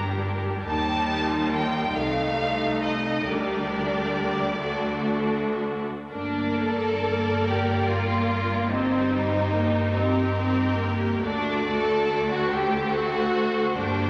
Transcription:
Already playing: G1 G2 G3 D4 G4 A#4
0.69 D#2 G3 D#4 G4 A#4 A5
1.31 F4
1.55 G5
1.96 C2 A3 D#4 A4 F5
2.83 D#5
3.26 D2 G3 D4 G4 A#4 D5
4.63 A3 D4 F#4 A4
6.10 G1 G2 A#3 D4 A#4 D5
6.59 A4
7.48 G4
7.88 F4
8.70 C4 D#4 G4 C5
9.12 G3
9.53 A#3
9.94 C4 G4 A#4
10.34 C4
10.79 A#3
11.22 D2 A3 D4 F#4 D5
11.69 A4
12.32 F#4
12.50 A3 G4 A4 C5
12.92 F#4
13.75 G1 G2 A#3 D4 G4

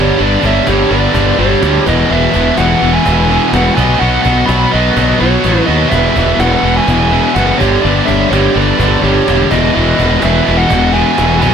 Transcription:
Already playing: G1 G2 D3 G3 D4 G4 A4
0.00 C#5
0.17 G1 G2 D3 G3 B4, cajon slap
0.23 D5
0.43 G1 G2 D3 G3 C#5 E5, cajon bass
0.66 G1 G2 D3 G3 G4 C#5, cajon slap
0.88 G1 G2 G3 B4 D5, cajon slap
0.92 G2 D3 G3
1.14 G1 G2 D3 G3, cajon bass
1.37 G1 G2 D3 G3 G4 C#5, cajon slap
1.62 D2 G2 D3 G3, cajon slap
1.86 E1 E2 B2 E3 B3 F#4 B4 D#5, cajon bass
2.10 E1 E2 B2 E3 B4 E5
2.34 E1 E2 B2 E3, cajon bass
2.57 E1 E2 B2 E3 B4 F#5, cajon slap
2.82 E1 E2 B2 E3, cajon slap
2.94 E5 G#5
3.05 E1 E2 B2 E3, cajon bass
3.30 E2 B2 E3, cajon slap
3.52 E1 E2 B2 E3 F#5, cajon slap
3.57 B4
3.75 B1 B2 F#4 C#5 D#5 G#5, cajon bass
3.79 F#3 B3
4.00 B1 B2 F#3 B3 D#5 F#5, cajon slap
4.22 B1 B2 D#5 F#5, cajon bass
4.27 F#3 B3
4.46 B1 B2 B5, cajon slap
4.51 F#3 B3 F#5
4.71 B1 B2 F#3 B3 D#5, cajon slap
4.75 B4
4.97 B1 B2 F#3 B3, cajon bass
5.19 B1 B2 F#3 B3 F#4 C#5, cajon slap
5.44 A1 B2 F#3 B3, cajon slap
5.66 D#2 B2 F#3 B4 D#5, cajon slap
5.71 B3
5.90 E1 E2 B2 E3 E5, cajon bass
5.94 B4
6.16 E1 E2 B2 E3, cajon bass
6.38 E1 E2 B2 B4 F#5, cajon slap
6.43 E3
6.62 E1 E2 B2 E3, cajon slap
6.77 E5 G#5
6.87 E1 E2 B2 E3, cajon bass
7.13 E2 B2 E3, cajon slap
7.35 F#1 E2 B2 E3 B4 F#5, cajon slap
7.58 G1 G2 D3 G3 D4 G4 A4 C#5, cajon bass
7.62 G3
7.82 G1 G2 D3 G3 B4 D5, cajon slap
8.06 G1 G2 D3 G3 C#5 E5, cajon bass
8.30 G1 G2 D3 G3 G4 C#5, cajon slap
8.55 G1 G2 D3 G3 B4 D5, cajon slap
8.79 G1 G2 D3 G3, cajon bass
9.02 G1 G2 D3 G3 G4 C#5, cajon slap
9.27 E1 G2 D3 G3, cajon slap
9.50 E1 E2 B2 E3 B3 F#4 B4 D#5, cajon bass
9.73 E1 E2 B2 E3
9.98 E1 E2 B2 E3, cajon bass
10.21 E1 E2 B2 E3 B4 E5, cajon slap
10.45 E1 E2 B2 E3, cajon slap
10.57 D#5 F#5
10.70 E1 E2 B2 E3, cajon bass
10.93 E2 B2 E3 E5 G#5, cajon slap
11.18 E1 E2 B2 E3, cajon slap
11.41 B1 B2 F#3 B3 C#5 D#5 G#5, cajon bass

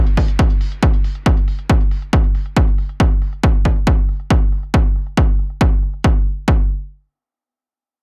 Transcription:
0.07 closed hi-hat
0.17 kick, open hi-hat
0.28 closed hi-hat
0.39 kick, closed hi-hat
0.50 closed hi-hat
0.61 open hi-hat
0.72 closed hi-hat
0.83 kick, closed hi-hat
0.93 closed hi-hat
1.04 open hi-hat
1.15 closed hi-hat
1.26 kick, closed hi-hat
1.37 closed hi-hat
1.48 open hi-hat
1.59 closed hi-hat
1.70 kick, closed hi-hat
1.80 closed hi-hat
1.91 open hi-hat
2.02 closed hi-hat
2.13 kick, closed hi-hat
2.24 closed hi-hat
2.35 open hi-hat
2.46 closed hi-hat
2.56 kick
2.67 closed hi-hat
2.78 open hi-hat
2.89 closed hi-hat
3.00 kick
3.11 closed hi-hat
3.22 open hi-hat
3.33 closed hi-hat
3.43 kick
3.54 closed hi-hat
3.65 kick
3.76 closed hi-hat
3.87 kick
3.98 closed hi-hat
4.09 open hi-hat
4.20 closed hi-hat
4.30 kick
4.52 open hi-hat
4.63 closed hi-hat
4.74 kick
4.96 open hi-hat
5.07 closed hi-hat
5.17 kick
5.39 open hi-hat
5.50 closed hi-hat
5.61 kick
5.83 open hi-hat
5.93 closed hi-hat
6.04 kick
6.48 kick

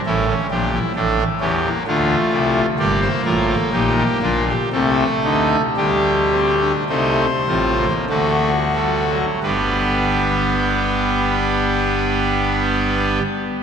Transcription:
0.06 A1 A2 C#4 E4 A4
0.28 C#4
0.50 A#1 A#2 D4 G4
0.74 E4
0.96 A1 A2 D4 A4
1.40 E2 E3 C#4 G4
1.64 A#3
1.87 D2 D3 A3 D4 F4
2.32 C2 C3 E4
2.79 G1 G2 A#3 G4 D5
3.01 C5
3.25 A1 A2 F4 A#4
3.50 A4
3.73 A#1 A#2 D#4 G4
3.98 G4
4.22 A#1 A#2 D4 F4
4.49 G4
4.72 C2 C3 A3 C4 A4
5.24 D2 D3 D#4
5.77 D2 D3 G3 D4 G4
6.32 C4
6.60 D4
6.89 C2 C3 A3 D#4 C5
7.48 A1 A2 C4 F4
7.78 A#3
8.09 D2 D3 A3 F#4 A4
8.74 G3 A4
9.09 F#3
9.43 G1 G2 G3 B3 D4 G4 B4

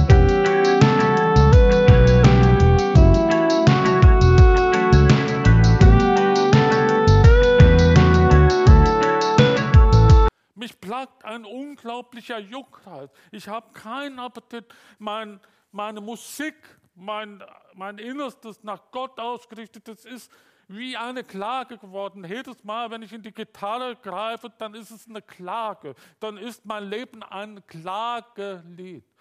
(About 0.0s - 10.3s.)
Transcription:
Already playing: D3 F#3 A3 E4 C#5 F#5
0.08 E1 E3 G3 B3 C#4 G4 F#5 C#6, kick, closed hi-hat, tambourine
0.29 closed hi-hat, tambourine
0.45 E4 F#4 G4 C#5, closed hi-hat
0.65 closed hi-hat, tambourine
0.81 A4, snare, closed hi-hat, tambourine
0.99 E4 F#4 G4 C#5, closed hi-hat, tambourine
1.17 closed hi-hat
1.36 C#2, closed hi-hat, tambourine
1.52 B4, muted clean electric guitar stroke, kick, closed hi-hat, tambourine
1.71 muted clean electric guitar stroke, closed hi-hat, tambourine
1.88 B1 E4 F#4 G4 C#5, kick, snare, closed hi-hat
2.07 closed hi-hat, tambourine
2.23 E3 G3 B3 C#4 G4, snare, closed hi-hat, tambourine
2.43 closed hi-hat, tambourine
2.60 E1, closed hi-hat
2.79 closed hi-hat, tambourine
2.94 F#1 E3 F#3 A3 C#4 E4 F#4 A4 E6, kick, closed hi-hat, tambourine
3.14 closed hi-hat, tambourine
3.30 E4 F#4 A4 C#5, closed hi-hat
3.50 closed hi-hat, tambourine
3.67 F#4, snare, closed hi-hat, tambourine
3.85 E4 F#4 A4 C#5, closed hi-hat, tambourine
4.02 F#4, kick, closed hi-hat
4.21 E1, closed hi-hat, tambourine
4.37 muted clean electric guitar stroke, kick, closed hi-hat, tambourine
4.56 muted clean electric guitar stroke, closed hi-hat, tambourine
4.73 E3 F#3 A3 C#4 E4 F#4 A4 C#5, closed hi-hat
4.92 C#2, closed hi-hat, tambourine
5.10 snare, closed hi-hat, tambourine
5.28 closed hi-hat, tambourine
5.44 A1 D4 F#4 G4 B4, closed hi-hat
5.64 closed hi-hat, tambourine
5.79 A1 D3 G3 A3 B3 G4 F#5, kick, closed hi-hat, tambourine
6.00 closed hi-hat, tambourine
6.16 D4 F#4 G4 B4, closed hi-hat
6.36 closed hi-hat, tambourine
6.53 A4, snare, closed hi-hat, tambourine
6.71 D4 F#4 G4 C#5, closed hi-hat, tambourine
6.89 closed hi-hat
7.07 G1, closed hi-hat, tambourine
7.23 B4, muted clean electric guitar stroke, kick, closed hi-hat, tambourine
7.42 muted clean electric guitar stroke, closed hi-hat, tambourine
7.59 E2 D4 F#4 G4 B4, kick, snare, closed hi-hat
7.79 closed hi-hat, tambourine
7.95 D3 A3 F#4 C#5 F#5, snare, closed hi-hat, tambourine
8.14 closed hi-hat, tambourine
8.30 D2 D4 E4 F#4 C#5 C#6 E6, closed hi-hat
8.50 closed hi-hat, tambourine
8.65 D2 D3 F#3 A3 E4 A4 C#5, kick, closed hi-hat, tambourine
8.86 closed hi-hat, tambourine
9.01 D4 E4 F#4 C#5, closed hi-hat
9.21 closed hi-hat, tambourine
9.38 B4, snare, closed hi-hat, tambourine
9.56 D4 E4 F#4 C#5, closed hi-hat, tambourine
9.74 A4, kick, closed hi-hat
9.92 A1, closed hi-hat, tambourine
10.08 muted clean electric guitar stroke, kick, closed hi-hat, tambourine

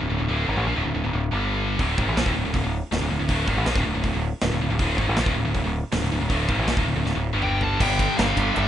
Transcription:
0.00 D1 D2 A2
0.09 D1 D2 A2
0.18 D1 D2 A2
0.28 D1 D2 A2 D3
0.47 G#1 G#2 D#3
0.57 A1 A2 E3
0.66 A#1 A#2 F3
0.75 D1 D2 A2
0.84 D1 D2 A2
0.94 D1 D2 A2
1.04 D1 D2 A2
1.13 D1 D2 A2
1.32 G1 G2 D3 G3
1.79 D1 D2 A2 D3, kick, open hi-hat
1.97 G#1 G#2 D#3, kick
2.06 A1 A2 E3
2.15 A#1 A#2 F3, snare, open hi-hat
2.24 D1 D2 A2, kick
2.35 D1 D2 A2
2.45 D1 D2 A2
2.54 D1 D2 A2, kick, open hi-hat
2.64 D1 D2 A2
2.92 D1 D2 A2, snare, open hi-hat
3.01 D1 D2 A2
3.11 D1 D2 A2
3.20 D1 D2 A2
3.29 D1 D2 A2 D3, kick, open hi-hat
3.47 G#1 G#2 D#3, kick
3.56 A1 A2 E3
3.66 A#1 A#2 F3, snare, open hi-hat
3.75 D1 D2 A2, kick, snare
3.85 D1 D2 A2
3.94 D1 D2 A2
4.03 D1 D2 A2, kick, open hi-hat
4.13 D1 D2 A2
4.41 D1 D2 A2, snare, open hi-hat
4.51 D1 D2 A2, snare
4.61 D1 D2 A2
4.70 D1 D2 A2
4.79 D1 D2 A2 D3, kick, open hi-hat
4.98 G#1 G#2 D#3, kick
5.07 A1 A2 E3
5.16 A#1 A#2 F3, snare, open hi-hat
5.26 D1 D2 A2, kick, snare
5.36 D1 D2 A2
5.45 D1 D2 A2
5.54 D1 D2 A2, kick, open hi-hat
5.64 D1 D2 A2
5.92 D1 D2 A2, snare, open hi-hat
6.02 D1 D2 A2, snare
6.12 D1 D2 A2
6.20 D1 D2 A2
6.29 D1 D2 A2 D3, kick, open hi-hat
6.48 G#1 G#2 D#3, kick
6.58 A1 A2 E3
6.67 A#1 A#2 F3, snare, open hi-hat
6.77 D1 D2 A2, kick
6.86 D1 D2 A2
6.95 D1 D2 A2
7.05 D1 D2 A2, snare
7.15 D1 D2 A2
7.33 G1 G2 D3 G3
7.42 G5, mid tom
7.61 A5, floor tom
7.80 G1 G2 D3 G3 G5, kick, crash
7.99 kick, ride
8.17 G1 G2 D3 G3 F5, snare, ride
8.36 G1 G2 D3 G3, kick, ride
8.54 G1 G2 D3 G3 E5, ride

